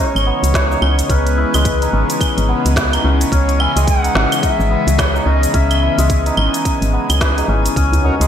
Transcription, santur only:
Already playing: G#3 C#4 D#4
0.27 B3
0.54 B4
0.71 D#4
0.82 C#4
1.10 C#4
1.38 E4
1.54 G#3
1.82 D#4
1.93 C#4
2.49 B3
2.77 B4
2.93 D#4
3.04 C#4
3.32 C#4
3.60 E4
3.76 G#3
4.04 D#4
4.15 C#4
4.71 B3
4.98 B4
5.15 D#4
5.26 C#4
5.54 C#4
5.82 E4
5.99 G#3
6.26 D#4
6.37 C#4
6.93 B3
7.21 B4
7.38 D#4
7.49 C#4
7.77 C#4
8.04 D#4
8.21 G#3

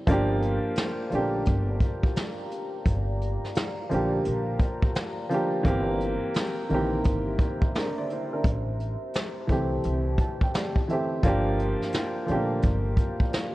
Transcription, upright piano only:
0.06 F3 A#3 D4
0.11 G4
1.10 F3 A3 D4
1.15 A#3 G4
3.89 F3 A#3 D4
3.94 G4
5.29 F3 A#3 D4
5.34 G4
5.63 E3 A#3 C4
5.68 G4
6.69 D#3 A#3 C4
6.74 E3 G4
7.76 D4 A#4
7.98 D5
8.12 E4 C5
8.33 D4 A#4
9.47 E3 A3 C4
9.52 G4
10.21 A5
10.43 G5
10.55 D5
10.88 E3 A3 C4 E5
10.93 G4
11.23 F3 A#3 D4
11.28 G4
12.26 F3 A3 D4
12.31 A#3 G4

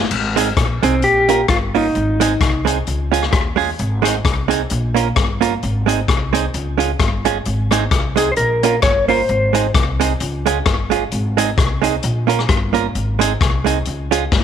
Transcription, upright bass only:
0.11 G#1
0.57 A#1
0.83 C2
1.03 A#1
1.49 G1
1.95 G#1
2.41 C2
2.87 C#2
3.33 D#2
3.79 G#1
4.25 C2
4.71 A#1
5.17 G1
5.63 G#1
6.09 C2
6.54 C#2
7.00 G1
7.46 G#1
7.92 C2
8.38 A#1
8.83 G1
9.29 G#1
9.75 C2
10.21 C#2
10.66 G1
11.12 G#1
11.58 C2
12.04 A#1
12.50 G1
12.95 G#1
13.41 C2
13.87 C#2
14.32 G1

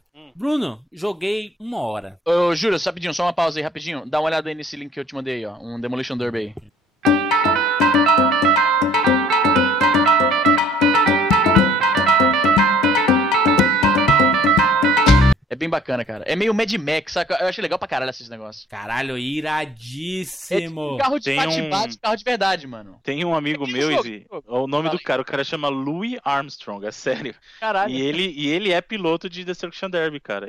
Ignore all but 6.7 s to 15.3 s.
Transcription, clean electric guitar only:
7.05 G4
7.31 A4
7.44 A4
7.56 B4
7.81 C5
7.95 D5
8.06 E5
8.32 D5
8.45 E5
8.57 C5
8.94 A4
9.04 G4
9.30 A4
9.44 A4
9.56 B4
9.81 C5
9.95 D5
10.06 E5
10.31 D5
10.45 E5
10.58 muted clean electric guitar stroke
10.82 B4
10.94 A4
11.06 G4
11.31 A4
11.44 A4
11.55 B4
11.81 C5
11.95 D5
12.06 E5
12.34 D5
12.45 E5
12.59 C5
12.84 B4
12.97 A4
13.08 G4
13.34 A4
13.47 A4
13.59 B4
13.84 C5
13.98 D5
14.08 E5
14.34 D5
14.47 E5
14.59 C5
14.84 B4
14.97 A4
15.08 C5
15.21 D5

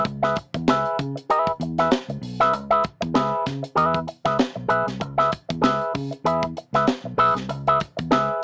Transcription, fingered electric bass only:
0.05 C#2
0.55 E2
0.68 C#2
0.99 C#3
1.60 E2
2.08 C#2
2.21 B1
2.40 C2
2.53 C#2
3.02 E2
3.16 C#2
3.47 C#3
3.77 E2
4.25 C#2
4.56 B1
4.70 B1
4.87 C2
5.01 C#2
5.50 E2
5.62 C#2
5.95 C#3
6.24 E2
6.73 C#2
7.04 B1
7.17 B1
7.35 C2
7.49 C#2
7.99 E2
8.12 C#2

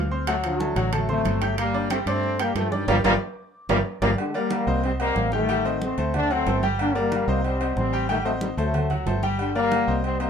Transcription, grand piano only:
0.11 C4 C5 C6
0.27 F#3 F#4 F#5
0.60 A3 A4 A5
0.76 F#3 F#4 F#5
0.92 A3 A4 A5
1.09 C4 C5 C6
1.41 G4 G5 G6
1.74 D4 D5 D6
1.91 G3 G4 G5
2.07 D4 D5 D6
2.40 G4 G5 G6
2.72 D4 D5 D6
2.88 G4 A#4 D5
3.04 G4 A#4 D5
3.70 G4 A#4 D5
4.02 G4 A#4 D5
4.34 A#3 A#4 D5
4.67 C4 C5 D#5
5.00 C4 C5 D#5
5.32 G3 G4 G5
5.49 G3 G4 G5
5.65 C4 C5 D#5
5.98 A3 A4 C5
6.30 F#3 F#4 F#5
6.47 A3 A4 C5
6.63 G3 G4 G5
6.95 A#3 A#4 D5
7.28 C4 C5 D#5
7.61 C4 C5 D#5
7.93 G3 G4 G5
8.09 G3 G4 G5
8.25 C4 C5 D#5
8.57 A3 A4 C5
8.90 F#3 F#4 F#5
9.07 A3 A4 C5
9.23 G3 G4 G5
9.55 A#3 A#4 D5
9.88 C4 C5 D#5
10.20 C4 C5 D#5

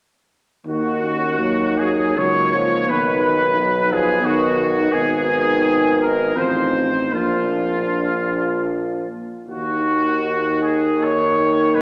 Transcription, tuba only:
0.65 D#2
2.17 C#2
2.88 B1
4.92 G#1
6.36 A1
7.11 A#1
9.47 D#2
11.74 B1

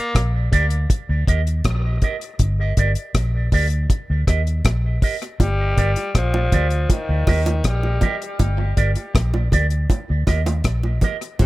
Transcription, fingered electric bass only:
0.15 A#1
0.53 D2
1.09 D2
1.28 D#2
1.65 A#1
2.40 G1
2.78 G1
3.15 A#1
3.53 D2
4.10 D2
4.28 D#2
4.65 A#1
5.40 G1
5.78 G1
6.15 A#1
6.53 D2
7.09 D2
7.28 D#2
7.65 A#1
8.40 G1
8.78 G1
9.15 A#1
9.53 D2
10.10 D2
10.28 D#2
10.65 A#1
11.40 G1

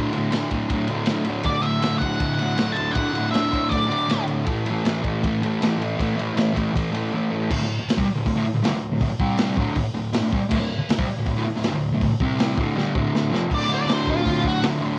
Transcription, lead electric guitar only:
1.46 D5
1.62 E5
1.98 F#5
2.34 F#5
2.72 A5
2.92 F#5
3.31 E5
3.69 D5
13.54 D5
13.74 D5
13.93 C5
14.10 F4
14.48 F#4

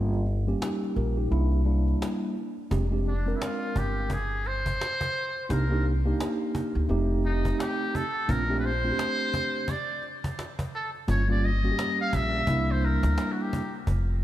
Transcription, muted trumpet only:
3.08 D4
3.36 E4
3.43 F4
3.78 G4
4.13 G#4
4.47 C5
5.46 C5
5.52 A#4
7.26 D#4
7.60 G4
7.96 A4
8.31 A#4
8.59 B4
8.65 C5
9.70 D5
10.75 A4
11.10 C#5
11.31 D5
11.45 D#5
12.01 F5
12.15 E5
12.71 C5
12.85 A#4
13.32 F#4
13.41 G4

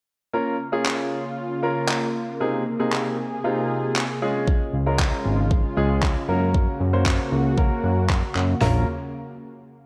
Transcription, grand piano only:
0.33 A#3 C#4 F4 A#4
0.72 A#3 C#4 F4 G#4
1.63 A#3 C#4 F4 A#4
2.40 C3 A#3 C4 D#4 G#4
2.79 C3 A#3 C4 D#4 G#4
3.44 C3 A#3 C4 D#4 F4
4.22 G#3 C#4 F4 G#4
4.86 G#3 C#4 F4 A#4
5.77 G#3 C#4 F4 G#4
6.28 A#3 C#4 F#4 A#4
6.93 A#3 C#4 F#4 C5
7.58 A#3 C#4 F#4 A#4
8.61 A#3 C#4 F4 A#4

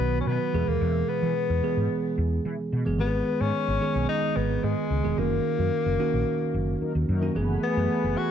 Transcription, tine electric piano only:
Already playing: D#3 F#3 B3 F#4
0.53 B2 E3 G#3 G#4
1.63 E3 G#3 B3 G#4
2.85 E3 G#3 B3 G#4
2.99 D#3 G#3 B3 G4
3.07 G#4
3.81 D#3 G#3 B3 G#4
5.04 D#3 G#3 B3 G#4
5.17 D#3 A#3 C#4 F#4
5.99 D#3 A#3 C#4 F#4
7.22 D#3 A#3 C#4 F#4
7.35 E3 A3 B3 G#4
7.76 E3 A3 B3 G#4

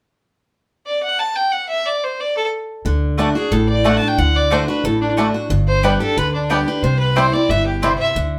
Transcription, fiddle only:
0.86 D5
1.03 F#5
1.18 A5
1.35 G5
1.51 F#5
1.69 E5
1.86 D5
2.03 C5
2.20 D5
2.37 A4
3.35 G#4
3.52 A4
3.69 D5
3.86 F#5
3.96 A5
4.08 G5
4.18 F#5
4.36 D5
4.52 C5
4.68 B4
4.84 A4
5.01 D4
5.67 C5
5.84 B4
6.01 A4
6.17 B4
6.34 D4
6.50 G4
6.67 B4
6.83 C5
6.99 B4
7.16 C5
7.33 D5
7.49 E5
7.66 G4
7.83 C5
7.98 E5

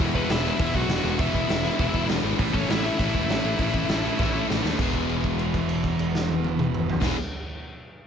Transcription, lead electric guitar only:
0.16 B3 B4
0.30 E4 E5
0.60 E4 E5
0.76 F#4 F#5
1.20 E4 E5
2.54 C#4 C#5
2.70 E4 E5
2.84 E4 E5

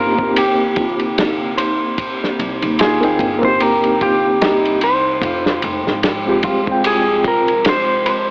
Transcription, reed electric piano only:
Already playing: A#3 C4 D#4 G4
0.15 A#3 C4
0.21 D#4 G4
3.01 A#3 C4 D#4 G5
3.39 A#3 C4
3.45 D#4 G4
6.25 G#3 C4 F4
6.29 G4
6.63 G#3 C4
6.69 F4 G5

